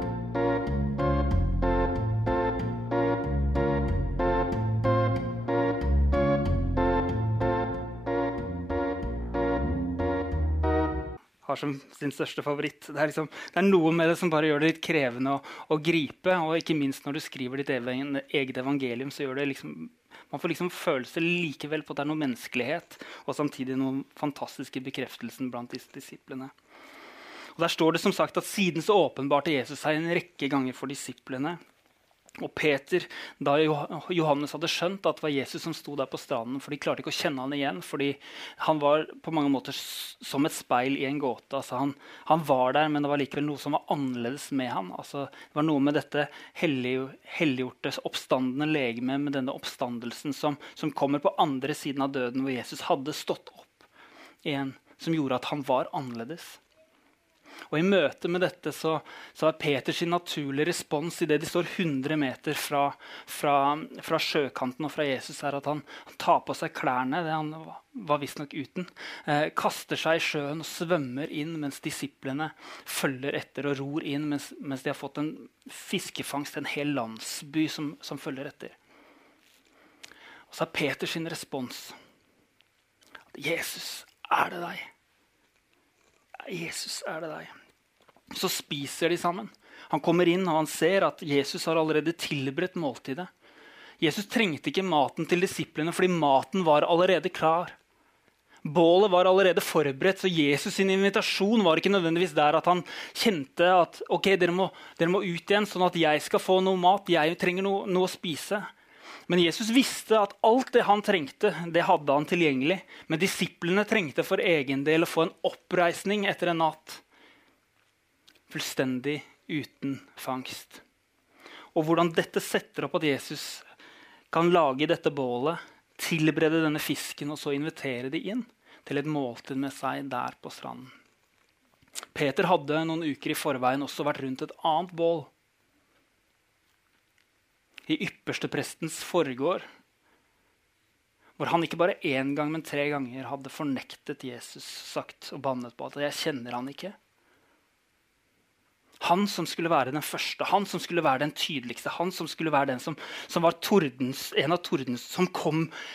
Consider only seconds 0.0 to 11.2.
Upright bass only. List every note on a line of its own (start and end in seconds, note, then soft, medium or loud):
0.02 0.53 A#1 loud
0.67 0.92 C#2 loud
0.99 1.25 C#2 loud
1.31 1.82 F1 loud
1.96 2.21 A1 medium
2.27 2.53 A1 medium
2.59 3.11 A#1 loud
3.24 3.50 C#2 medium
3.55 3.81 C#2 loud
3.88 4.40 F1 loud
4.52 4.78 A1 loud
4.84 5.10 A1 loud
5.16 5.68 A#1 loud
5.81 6.07 C#2 loud
6.14 6.39 C#2 loud
6.45 6.97 F1 loud
7.09 7.35 A1 loud
7.41 7.67 A1 loud
7.74 8.39 A#1 medium
8.38 8.64 F2 medium
8.70 8.96 F2 medium
9.03 9.67 A#1 medium
9.67 9.93 F2 medium
9.99 10.25 F2 medium
10.32 10.95 D#2 medium
10.95 11.17 A#1 medium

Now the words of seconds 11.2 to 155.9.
har som sin største favoritt. Det er, liksom, det er, noe med det som bare gjør det litt krevende å, å, gripe. Og ikke minst når du skriver ditt eget evangelium, så gjør det liksom Man får liksom følelse likevel på at det er noe menneskelighet, og samtidig noen fantastiske bekreftelsen blant disse disiplene. Og Der står det som sagt at siden så åpenbarte Jesus seg en rekke ganger for disiplene. Og Peter, da Johannes hadde skjønt at det var Jesus som sto der på stranden For de klarte ikke å kjenne han igjen, fordi han var på mange måter som et speil i en gåte. Altså han, han, var der, men det var likevel noe som var annerledes med han. Altså, det var noe med dette hellig, helliggjorte, oppstandende legeme, med denne oppstandelsen som, som kommer på andre siden av døden, hvor Jesus hadde stått opp igjen, som gjorde at han var annerledes. Og I møte med dette så, så er Peters naturlige respons idet de står 100 meter fra, fra, fra, sjøkanten og fra Jesus, er at han, han tar på seg klærne. det Han var visstnok uten, eh, kaster seg i sjøen og svømmer inn mens disiplene følger etter og ror inn mens, mens de har fått en fiskefangst, en hel landsby som, som følger etter. Og så er Peter sin respons Jesus, er det deg? Jesus, er det deg? Så spiser de sammen. Han kommer inn og han ser at Jesus har allerede tilberedt måltidet. Jesus trengte ikke maten til disiplene fordi maten var allerede klar. Bålet var allerede forberedt, så Jesus' sin invitasjon var ikke nødvendigvis der at han kjente at ok, dere må, dere må ut igjen, sånn at jeg skal få noe mat. Jeg trenger noe, noe å spise. Men Jesus visste at alt det han trengte, det hadde han tilgjengelig. Men disiplene trengte for egen del å få en oppreisning etter en natt. Fullstendig uten fangst. Og hvordan dette setter opp at Jesus kan lage dette bålet, tilberede denne fisken og så invitere de inn til et måltid med seg der på stranden. Peter hadde noen uker i forveien også vært rundt et annet bål. I yppersteprestens forgård, hvor han ikke bare én gang, men tre ganger hadde fornektet Jesus, sagt og bannet på at 'jeg kjenner han ikke'. Han som skulle være den første, han som skulle være den tydeligste, han som skulle være den som, som var tordens, en av tordens, som kom,